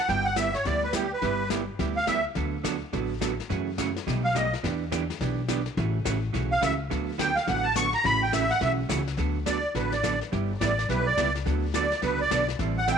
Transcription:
0.08 G1 G3 B3 E4 G4 G5, brush sweep, kick, snare
0.25 F#5
0.36 G3 B3 E4 G4 E5, kick, snare, hi-hat pedal
0.54 C#5, snare
0.65 D2 G3 B3 E4 G4 D5, brush sweep, kick, snare
0.84 B4
0.93 G3 B3 E4 G4, kick, snare, hi-hat pedal
1.13 B4
1.22 G1 G3 B3 E4 G4, brush sweep, kick, snare
1.50 G3 B3 E4 G4, kick, snare, hi-hat pedal
1.79 D2 G3 B3 E4 G4, brush sweep, kick, snare
1.97 F5
2.07 G3 B3 E4 G4 E5, kick, snare, hi-hat pedal
2.35 D2 D3 F#3 B3 F#4 A4, brush sweep, kick, snare
2.64 D3 F#3 B3 F#4 A4, kick, snare, hi-hat pedal
2.93 A1 D3 F#3 B3 F#4 A4, brush sweep, kick, snare
3.20 D3 F#3 B3 F#4 A4, kick, snare, hi-hat pedal
3.40 snare
3.49 F#2 C#3 E3 A3 C#4 F#4, brush sweep, kick, snare
3.78 C#3 E3 A3 C#4 F#4, kick, snare, hi-hat pedal
3.96 snare
4.07 B1 B2 G3 A3 D#4 G4, brush sweep, kick, snare
4.25 F5
4.34 B2 G3 A3 D#4 G4 D#5, kick, snare, hi-hat pedal
4.53 snare
4.63 E2 E3 B3 D4 G4, brush sweep, kick, snare
4.92 E3 B3 D4 G4, kick, snare, hi-hat pedal
5.10 snare
5.20 B1 E3 B3 D4 G4, brush sweep, kick, snare
5.48 E3 B3 D4 G4, kick, snare, hi-hat pedal
5.66 snare
5.77 A1 C#3 E3 A3 C#4 F#4, brush sweep, kick, snare
6.05 A1 C#3 E3 A3 C#4 F#4, kick, snare, hi-hat pedal
6.33 B1 C#3 E3 A3 C#4 F#4, brush sweep, kick, snare
6.52 F5
6.61 C#2 C#3 E3 A3 C#4 F#4 E5, kick, snare, hi-hat pedal
6.90 D2 D3 F#3 B3 F#4 A4, brush sweep, kick, snare
7.18 D3 F#3 B3 F#4 A4 G5, kick, snare, hi-hat pedal
7.36 F5, snare
7.47 A1 D3 F#3 B3 F#4 A4 F#5, brush sweep, kick, snare
7.64 A5
7.75 D3 F#3 B3 F#4 A4 C#6, kick, snare, hi-hat pedal
7.93 A#5, snare
8.04 A1 C#3 E3 A3 C#4 F#4 B5, brush sweep, kick, snare
8.23 G5
8.32 C#3 E3 A3 C#4 F#4 E5, kick, snare, hi-hat pedal
8.50 F#5, snare
8.61 B1 C#3 E3 A3 C#4 F#4 E5, brush sweep, kick, snare
8.89 C#2 C#3 E3 A3 C#4 F#4, kick, snare, hi-hat pedal
9.08 snare
9.17 D2 D3 F#3 B3 F#4 A4, brush sweep, kick, snare
9.46 D3 F#3 B3 F#4 A4 D5, kick, snare, hi-hat pedal
9.75 A1 D3 F#3 B3 F#4 A4 B4, brush sweep, kick, snare
9.92 D5, snare
10.03 D3 F#3 B3 F#4 A4, kick, snare, hi-hat pedal
10.21 snare
10.32 G1 G3 B3 E4 G4, brush sweep, kick, snare
10.60 A1 G3 B3 E4 G4 D5, kick, snare, hi-hat pedal
10.79 snare
10.89 B1 G3 B3 E4 G4 B4, brush sweep, kick, snare
11.06 D5
11.17 C#2 G3 B3 E4 G4, kick, snare, hi-hat pedal
11.35 snare
11.45 D2 D3 F#3 B3 F#4 A4, brush sweep, kick, snare
11.74 D3 F#3 B3 F#4 A4 D5, kick, snare, hi-hat pedal
11.92 snare
12.02 C#2 D3 F#3 B3 F#4 A4 B4, brush sweep, kick, snare
12.21 D5
12.31 B1 D3 F#3 B3 F#4 A4, kick, snare, hi-hat pedal
12.48 snare
12.59 A1 E3 G3 C4 E4 A4, brush sweep, kick, snare
12.78 F#5
12.88 E3 G3 C4 E4 A4 G5, kick, snare, hi-hat pedal

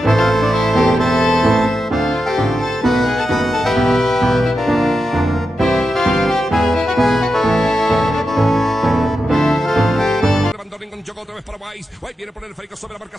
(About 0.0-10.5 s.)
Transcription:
0.03 A1 A2 E3 A3 C4 E4 A4
0.07 A4 C5 E5
0.18 F4 F5
0.41 D4 D5
0.52 E4 E5
0.73 E1 E2 E3 A3 C4 E4 G4 A4 G5
0.77 A4
0.99 A4 C5 E5 A5
1.43 A1 A2 E3 A3 C4 E4 A4
1.90 D2 D3 A3 C4 D4 F4 A4 C5 F5
2.26 G4 C5 G5
2.37 A1 A2 D3 A3 C4 D4 F4
2.61 A4 A5
2.83 B1 B2 D#3 A3 B3 D#4 F#4 A4 B4 D#5 F#5 B5
3.07 G#4 G#5
3.18 A4 A5
3.29 F#1 F#2 D#3 A3 B3 D#4 F#4 A4 B4 B5
3.53 A4 A5
3.59 G#1
3.64 A1 G4 B4 E5 G5
3.70 A#1
3.75 B1 B2 E3 G3 B3 E4 G4
4.21 B1 B2 E3 G3 B3 E4 G4
4.45 E4 E5
4.57 D4 F4 A#4 D5
4.67 A#1 A#2 D3 F3 A#3 D4 F4
5.13 F1 F2 D3 F3 A#3 D4 F4
5.59 C2 C3 E3 G3 C4 E4 G4 C5 E5
5.95 F4 C5 F5
6.05 G1 G2 E3 G3 C4 E4 G4
6.30 G4 G5
6.51 E2 E3 G#3 B3 E4 G#4 B4 E5 G#5
6.76 E4 E5
6.88 F#4 F#5
6.97 B1 B2 E3 G#3 B3 E4 G#4 G#5
7.22 F#4 F#5
7.33 E4 A4 C#5 E5
7.43 A1 A2 E3 A3 C#4 E4 A4
7.89 E1 E2 E3 A3 C#4 E4 A4
8.14 D4 D5
8.25 C#4 E4 A4 C#5
8.36 A1 A2 E3 A3 C#4 E4 A4
8.82 E1 E2 E3 A3 C#4 E4 A4
9.13 B1
9.17 C2
9.24 C#2
9.29 D2 D3 F3 C4 D4 E4 F4 A4 C5 E5
9.63 F4 A4 C5 F5
9.76 A1 A2 F3 C4 D4 F4 A4 C5
9.98 G4 G5
10.21 G1 G2 G3 A3 D4 G4 A4 D5 A5
10.44 F4 F5

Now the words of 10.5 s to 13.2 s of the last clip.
Levantó con Choco otra vez para Weiss. Weiss viene por el esférico sobre la marca.